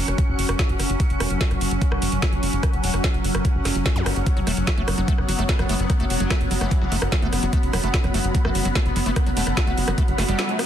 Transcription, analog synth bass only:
0.08 F#1
0.28 F#1
0.39 F#1
0.49 F#1
0.69 F#1
0.79 F#1
0.90 F#1
1.10 F#1
1.20 E1
1.30 F#1
1.51 F#1
1.61 F#1
1.71 F#1
1.92 F#1
2.02 F#1
2.12 F#1
2.33 F#1
2.43 F#1
2.53 F#1
2.73 F#1
2.84 E1
2.94 F#1
3.14 F#1
3.24 F#1
3.35 F#1
3.55 F#1
3.65 F#1
3.75 F#1
3.96 F#2
4.06 G1
4.16 F#1
4.37 F#1
4.47 E1
4.57 F#1
4.78 F#1
4.88 F#1
4.98 F#1
5.18 F#1
5.29 F#1
5.39 F#1
5.59 F#1
5.69 F#1
5.80 F#1
6.00 F#1
6.10 E1
6.20 F#1
6.41 F#1
6.51 F#1
6.61 F#1
6.82 F#1
6.92 F#1
7.02 F#1
7.22 F#1
7.33 F#1
7.43 F#1
7.63 F#1
7.73 E1
7.84 F#1
8.04 F#1
8.14 F#1
8.24 F#1
8.45 F#1
8.55 F#1
8.65 F#1
8.86 F#1
8.96 F#1
9.06 F#1
9.26 F#1
9.37 E1
9.47 F#1
9.67 F#1
9.77 F#1
9.88 F#1
10.08 G1
10.18 F#1
10.28 F#1

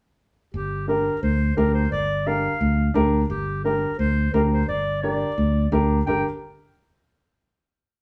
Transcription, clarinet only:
0.54 G4
0.88 A#4
1.23 C5
1.57 A#4
1.74 C5
1.92 D5
2.27 F5
3.30 G4
3.65 A#4
3.99 C5
4.33 A#4
4.52 C5
4.69 D5
5.02 D5
6.06 G5

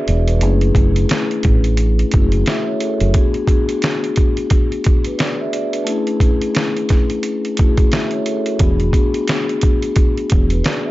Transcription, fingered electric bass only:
0.08 E1
0.42 F#1
0.75 F#1
1.45 A1
2.14 F#1
3.01 F#1
8.60 E1
10.32 E1

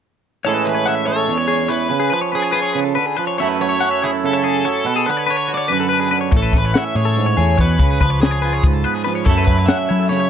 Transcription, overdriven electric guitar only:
0.47 A4
0.66 B4
0.88 E5
1.08 C#5
1.69 B4
2.14 B4
2.35 G#4
3.40 E5
3.62 C#5
4.03 G#4
4.26 A4
4.87 A4
5.11 B4
5.30 C#5
5.54 D5
5.73 B4
6.37 A4
6.58 B4
6.77 E5
6.97 C#5
7.61 B4
8.02 B4
8.21 G#4
9.25 A4
9.46 B4
9.66 E5
10.09 C#5

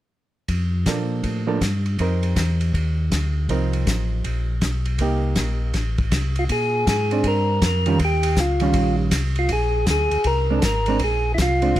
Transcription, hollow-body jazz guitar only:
0.87 F3 A#3 D4 A4
1.47 F3 A#3 D4 A4
2.00 C4 D#4 A#4
3.50 F3 C4 D#4 A#4
5.01 A#3 D#4 G4
7.12 C4 D4
7.86 D#3 G3 C#4 F4
8.61 D#3 G3 C#4 F4
10.50 G#3 C4 D4
10.88 G#3 C4 D4
11.62 G#3 C4 D4

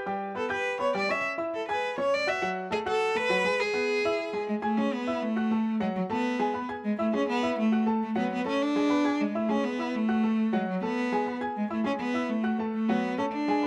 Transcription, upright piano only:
0.06 G3 G4 G5
0.35 B3 B4 B5
0.50 G4 G5 G6
0.79 B3 B4 B5
0.94 G3 G4 G5
1.09 C#4 C#5 C#6
1.38 E4 E5 E6
1.68 G#4 G#5 G#6
1.98 C#4 C#5 C#6
2.27 F#4 F#5 F#6
2.42 F#3 F#4 F#5
2.70 A3 A4 A5
2.86 F#4 F#5 F#6
3.15 A3 A4 A5
3.30 F#3 F#4 F#5
3.44 G#3 G#4 G#5
3.74 B3 B4 B5
4.05 E4 E5 E6
4.33 G#3 G#4 G#5
4.62 G#4 G#5 G#6
4.77 G#3 G#4 G#5
5.07 E4 E5 E6
5.36 F#4 F#5 F#6
5.51 A3 A4 A5
5.80 F#3 F#4 F#5
6.09 A3 A4 A5
6.39 G#3 G#4 G#5
6.54 B3 B4 B5
6.69 G#4 G#5 G#6
6.98 E4 E5 E6
7.13 G#3 G#4 G#5
7.43 E4 E5 E6
7.72 F#4 F#5 F#6
7.86 A3 A4 A5
8.15 F#3 F#4 F#5
8.45 A3 A4 A5
8.75 G#3 G#4 G#5
8.90 B3 B4 B5
9.04 G#4 G#5 G#6
9.35 E4 E5 E6
9.49 G#3 G#4 G#5
9.79 E4 E5 E6
10.09 F#4 F#5 F#6
10.23 A3 A4 A5
10.53 F#3 F#4 F#5
10.82 A3 A4 A5
11.12 G#3 G#4 G#5
11.26 B3 B4 B5
11.41 G#4 G#5 G#6
11.70 E4 E5 E6
11.84 G#3 G#4 G#5
12.14 E4 E5 E6
12.43 F#4 F#5 F#6
12.59 A3 A4 A5
12.89 F#3 F#4 F#5
13.18 A3 A4 A5
13.48 G#3 G#4 G#5
13.62 B3 B4 B5

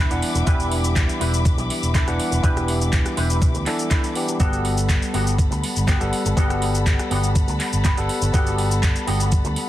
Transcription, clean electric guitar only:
Already playing: D4
0.00 E4 G4 B4
0.22 muted clean electric guitar stroke
0.35 muted clean electric guitar stroke
0.46 D4 E4 G4 B4
1.20 D4 E4 G4 B4
1.58 muted clean electric guitar stroke
1.69 muted clean electric guitar stroke
1.94 D4 E4 G4 A4
2.19 muted clean electric guitar stroke
2.31 muted clean electric guitar stroke
2.43 D4 E4 G4 B4
3.17 D4 E4 G4 B4
3.54 muted clean electric guitar stroke
3.66 muted clean electric guitar stroke
3.90 D4 E4 G4 B4
4.15 muted clean electric guitar stroke
4.28 muted clean electric guitar stroke
4.39 B3 F#4 G4 A4
5.13 B3 F#4 G4 A4
5.51 muted clean electric guitar stroke
5.63 muted clean electric guitar stroke
5.87 B3 F#4 G4 A4
6.12 muted clean electric guitar stroke
6.25 muted clean electric guitar stroke
6.37 B3 F#4 G4 A4
7.10 B3 F#4 G4 A4
7.48 muted clean electric guitar stroke
7.60 muted clean electric guitar stroke
7.84 B3 F#4 G4 B4
8.09 muted clean electric guitar stroke
8.21 muted clean electric guitar stroke
8.33 B3 F#4 G4 A4
9.07 B3 F#4 G4 A4
9.44 muted clean electric guitar stroke
9.56 muted clean electric guitar stroke

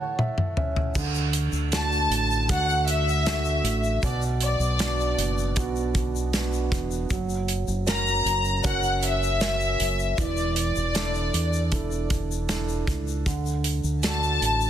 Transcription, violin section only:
Already playing: C#5
1.75 A5
2.52 F#5
2.90 E5
4.05 D5
4.43 D5
7.89 A#5
8.67 F#5
9.05 E5
10.13 E5
10.20 D5
10.59 D5
14.05 A5

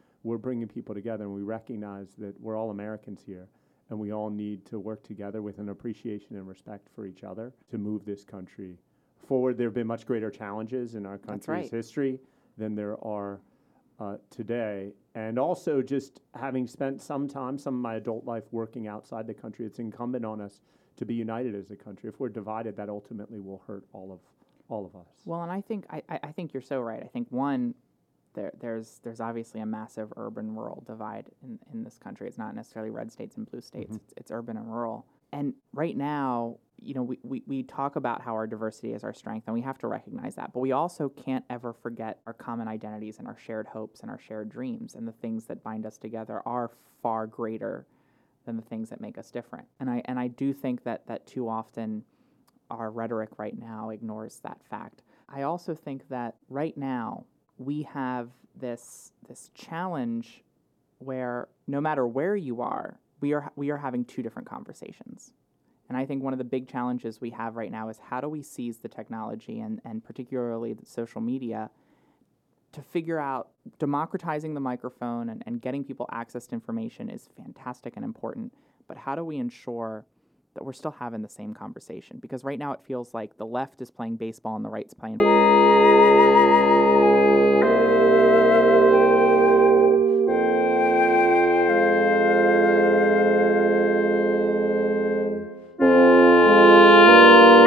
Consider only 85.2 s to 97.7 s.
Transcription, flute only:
85.24 A#5
87.03 G#5
87.63 E5
88.92 G5
90.27 G5
91.69 F5
95.81 G#5
97.07 A#5

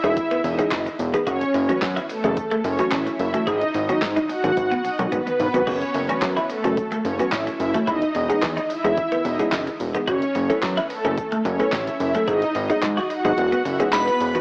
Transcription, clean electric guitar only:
0.04 C#4
0.31 B3
0.44 muted clean electric guitar stroke
0.59 C#4
0.72 D#4
0.86 muted clean electric guitar stroke
1.14 B3
1.27 F#4
1.54 muted clean electric guitar stroke
1.69 C#4
1.96 E4
2.09 muted clean electric guitar stroke
2.24 C#4
2.51 A3
2.64 muted clean electric guitar stroke
2.79 B3
2.92 C#4
3.06 muted clean electric guitar stroke
3.34 A3
3.47 G#4
3.74 muted clean electric guitar stroke
3.89 C#4
4.17 D#4
4.30 muted clean electric guitar stroke
4.44 C#4
4.72 B3
4.85 muted clean electric guitar stroke
4.99 C#4
5.12 B3
5.27 muted clean electric guitar stroke
5.54 B3
5.67 F#4
5.95 muted clean electric guitar stroke
6.09 C#4
6.37 E4
6.50 muted clean electric guitar stroke
6.64 C#4
6.92 A3
7.05 muted clean electric guitar stroke
7.19 B3
7.32 C#4
7.47 muted clean electric guitar stroke
7.74 A3
7.87 E4
8.15 muted clean electric guitar stroke
8.29 C#4
8.57 D#4
8.70 muted clean electric guitar stroke
8.85 C#4
9.12 B3
9.25 muted clean electric guitar stroke
9.40 C#4
9.53 D#4
9.67 muted clean electric guitar stroke
9.95 B3
10.08 F#4
10.35 muted clean electric guitar stroke
10.50 C#4
10.77 E4
10.90 muted clean electric guitar stroke
11.05 C#4
11.32 A3
11.45 muted clean electric guitar stroke
11.60 B3
11.73 C#4
11.87 muted clean electric guitar stroke
12.15 A3
12.28 G#4
12.55 muted clean electric guitar stroke
12.70 D#4
12.97 F#4
13.10 muted clean electric guitar stroke
13.25 D#4
13.52 B3
13.65 muted clean electric guitar stroke
13.80 C#4
13.93 D#4
14.07 muted clean electric guitar stroke
14.35 B3

